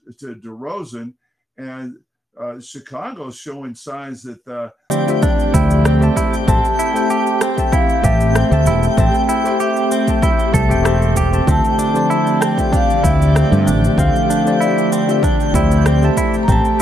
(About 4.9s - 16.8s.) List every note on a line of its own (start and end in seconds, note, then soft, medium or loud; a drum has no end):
4.90 5.03 D3 medium
4.90 6.13 D3 medium
4.90 5.04 F3 medium
4.90 6.13 F3 medium
4.90 5.04 A3 medium
4.90 16.82 A3 medium
4.90 16.13 C4 medium
4.90 5.09 C4 medium
4.90 5.04 G4 medium
4.90 11.44 G4 medium
4.90 16.82 G4 medium
4.90 5.05 C5 medium
4.90 5.05 D5 loud
4.90 6.13 D5 medium
4.90 16.82 G5 medium
4.90 cabasa medium
5.06 5.22 D3 medium
5.06 5.22 A3 medium
5.06 5.23 F4 medium
5.06 5.23 G4 medium
5.06 5.23 C5 medium
5.06 5.24 E5 medium
5.06 cabasa soft
5.23 5.53 D4 medium
5.23 kick loud
5.23 cabasa soft
5.40 cabasa soft
5.52 6.08 D2 loud
5.52 5.97 D3 medium
5.52 5.98 F3 medium
5.52 5.98 A3 medium
5.52 5.84 E4 medium
5.52 5.98 G4 medium
5.52 5.99 C5 medium
5.52 5.99 G5 medium
5.52 kick loud
5.52 cabasa medium
5.70 cabasa soft
5.85 6.03 C4 medium
5.85 cross-stick medium
5.85 cabasa soft
6.00 6.44 A3 medium
6.00 6.44 G4 medium
6.00 6.44 C5 medium
6.00 6.45 E5 medium
6.00 6.45 A5 medium
6.00 cabasa soft
6.16 6.34 E4 medium
6.16 kick medium
6.16 cabasa medium
6.34 cabasa soft
6.46 6.59 A1 loud
6.46 6.91 A3 medium
6.46 6.66 C4 medium
6.46 6.91 G4 medium
6.46 6.92 C5 medium
6.46 6.92 E5 medium
6.46 7.38 A5 loud
6.46 6.93 A5 medium
6.46 kick loud
6.46 cabasa soft
6.65 cabasa soft
6.79 7.07 E4 medium
6.79 cabasa medium
6.94 7.53 A3 medium
6.94 7.54 G4 medium
6.94 7.54 C5 medium
6.94 7.55 E5 medium
6.94 7.55 G5 medium
6.94 cabasa soft
7.10 7.39 G4 loud
7.10 cabasa soft
7.27 cabasa soft
7.41 7.60 C4 loud
7.41 7.74 G5 medium
7.41 cross-stick medium
7.41 cabasa medium
7.56 7.72 A3 medium
7.56 7.72 G4 medium
7.56 7.73 C5 medium
7.56 7.73 E5 medium
7.56 7.74 A5 medium
7.56 kick medium
7.56 cabasa soft
7.72 8.03 E4 medium
7.72 8.06 F5 medium
7.72 kick loud
7.72 cabasa soft
7.89 cabasa soft
8.02 8.42 A1 medium
8.02 8.47 A3 medium
8.02 8.47 G4 medium
8.02 8.34 G4 medium
8.02 8.48 C5 medium
8.02 9.01 E5 loud
8.02 8.48 E5 medium
8.02 8.49 A5 medium
8.02 kick loud
8.02 cabasa medium
8.20 cabasa soft
8.35 8.53 C4 medium
8.35 cross-stick medium
8.35 cabasa soft
8.50 8.67 D2 loud
8.50 8.94 A3 medium
8.50 8.94 G4 medium
8.50 8.94 C5 medium
8.50 8.95 E5 medium
8.50 8.95 A5 medium
8.50 cabasa soft
8.65 8.87 E1 loud
8.65 8.85 E4 medium
8.65 cabasa medium
8.83 cabasa soft
8.97 9.08 A1 loud
8.97 9.41 A3 medium
8.97 9.16 C4 medium
8.97 9.42 G4 medium
8.97 9.42 C5 medium
8.97 9.42 E5 medium
8.97 9.63 G5 loud
8.97 9.43 A5 medium
8.97 kick loud
8.97 cabasa soft
9.14 cabasa soft
9.29 9.57 E4 medium
9.29 cabasa medium
9.44 10.04 A3 medium
9.44 10.04 G4 medium
9.44 10.04 C5 medium
9.44 10.05 E5 medium
9.44 10.05 G5 medium
9.44 cabasa soft
9.60 9.89 G4 loud
9.60 11.13 E5 medium
9.60 cabasa soft
9.76 cabasa soft
9.91 10.09 C4 loud
9.91 cabasa medium
10.07 10.22 A3 medium
10.07 10.22 G4 medium
10.07 10.23 C5 medium
10.07 10.23 E5 medium
10.07 10.24 A5 medium
10.07 kick medium
10.07 cabasa soft
10.22 10.53 E4 medium
10.22 kick loud
10.22 cabasa soft
10.39 cabasa soft
10.52 10.71 C2 medium
10.52 10.66 A3 medium
10.52 10.66 G4 medium
10.52 10.84 A4 loud
10.52 10.67 C5 medium
10.52 10.67 E5 medium
10.52 10.68 A5 loud
10.52 kick loud
10.52 cabasa medium
10.68 11.39 E1 medium
10.68 10.81 A3 medium
10.68 10.82 G4 medium
10.68 10.82 C5 medium
10.68 10.83 E5 medium
10.68 10.84 G5 loud
10.68 cabasa soft
10.82 11.28 A3 medium
10.82 11.14 C4 medium
10.82 11.28 G4 medium
10.82 11.28 C5 medium
10.82 11.29 E5 medium
10.82 11.29 A5 loud
10.82 cross-stick medium
10.82 cabasa soft
11.02 cabasa soft
11.16 11.47 G4 medium
11.16 kick medium
11.16 cabasa medium
11.31 11.43 A3 medium
11.31 11.44 G4 medium
11.31 11.44 C5 medium
11.31 11.45 E5 medium
11.31 11.45 A5 medium
11.31 cabasa soft
11.46 11.59 D2 loud
11.46 11.91 D3 medium
11.46 16.13 D3 medium
11.46 16.13 F3 medium
11.46 11.91 A3 medium
11.46 11.66 C4 medium
11.46 11.91 F4 medium
11.46 11.92 G4 medium
11.46 16.82 G4 medium
11.46 11.92 C5 medium
11.46 16.13 D5 medium
11.46 11.92 E5 medium
11.46 kick loud
11.46 cabasa soft
11.51 12.46 A5 loud
11.65 cabasa soft
11.79 12.07 D4 medium
11.79 cabasa medium
11.93 12.53 D3 medium
11.93 12.54 F3 medium
11.93 12.53 A3 medium
11.93 12.54 G4 medium
11.93 12.55 C5 medium
11.93 12.55 D5 medium
11.93 cabasa soft
12.10 12.39 E4 loud
12.10 cabasa soft
12.27 cabasa soft
12.41 12.59 C4 loud
12.41 12.75 G5 loud
12.41 cross-stick medium
12.41 cabasa medium
12.56 12.72 D3 medium
12.56 12.73 A3 medium
12.56 12.73 F4 medium
12.56 12.73 G4 medium
12.56 12.74 C5 medium
12.56 12.74 E5 medium
12.56 kick medium
12.56 cabasa soft
12.72 13.03 D4 medium
12.72 13.07 F5 medium
12.72 kick loud
12.72 cabasa soft
12.90 cabasa soft
13.02 13.43 D2 medium
13.02 13.47 D3 medium
13.02 13.48 F3 medium
13.02 13.47 A3 medium
13.02 13.34 E4 medium
13.02 13.48 G4 medium
13.02 13.48 C5 medium
13.02 14.01 E5 medium
13.02 13.49 G5 medium
13.02 kick loud
13.02 cabasa medium
13.22 cabasa soft
13.35 13.53 C4 medium
13.35 cross-stick medium
13.35 cabasa soft
13.50 13.68 G2 loud
13.50 13.94 D3 medium
13.50 13.94 F3 medium
13.50 13.94 A3 medium
13.50 13.95 G4 medium
13.50 13.95 C5 medium
13.50 cabasa soft
13.67 13.88 A1 loud
13.67 13.84 D4 medium
13.67 cabasa medium
13.84 cabasa soft
13.96 14.08 D2 loud
13.96 14.41 D3 medium
13.96 14.42 F3 medium
13.96 14.41 A3 medium
13.96 14.16 C4 medium
13.96 14.42 G4 medium
13.96 14.43 C5 medium
13.96 14.63 F5 loud
13.96 14.43 F5 medium
13.96 kick loud
13.96 cabasa soft
14.16 cabasa soft
14.30 14.58 D4 medium
14.30 cabasa medium
14.45 15.04 D3 medium
14.45 15.05 F3 medium
14.45 15.04 A3 medium
14.45 15.05 G4 medium
14.45 15.05 C5 medium
14.45 15.06 D5 loud
14.45 cabasa soft
14.61 14.89 E4 medium
14.61 16.13 D5 medium
14.61 cabasa soft
14.78 cabasa soft
14.92 15.10 C4 loud
14.92 cabasa medium
15.07 15.22 D3 medium
15.07 15.23 A3 medium
15.07 15.23 F4 medium
15.07 15.23 G4 medium
15.07 15.24 C5 medium
15.07 15.24 E5 medium
15.07 cabasa soft
15.23 15.53 D4 medium
15.23 kick loud
15.23 cabasa soft
15.40 cabasa soft
15.53 16.08 D2 loud
15.53 15.97 D3 medium
15.53 15.98 F3 medium
15.53 15.98 A3 medium
15.53 15.85 E4 medium
15.53 15.98 G4 medium
15.53 15.99 C5 medium
15.53 15.99 G5 medium
15.53 kick loud
15.53 cabasa medium
15.71 cabasa soft
15.86 16.04 C4 medium
15.86 cross-stick medium
15.86 cabasa soft
16.01 16.44 A3 medium
16.01 16.45 G4 medium
16.01 16.45 C5 medium
16.01 16.46 E5 medium
16.01 16.46 A5 loud
16.01 cabasa soft
16.17 16.82 C4 medium
16.17 16.35 E4 medium
16.17 kick medium
16.17 cabasa medium
16.34 cabasa soft
16.43 16.49 A#5 medium
16.48 16.59 A1 loud
16.48 16.82 A3 medium
16.48 16.66 C4 medium
16.48 16.82 G4 medium
16.48 16.82 C5 medium
16.48 16.82 E5 medium
16.48 16.82 A5 medium
16.48 kick loud
16.48 cabasa soft
16.52 16.82 A5 loud
16.65 cabasa soft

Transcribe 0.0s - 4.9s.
to DeRozan and uh, Chicago's showing signs that uh,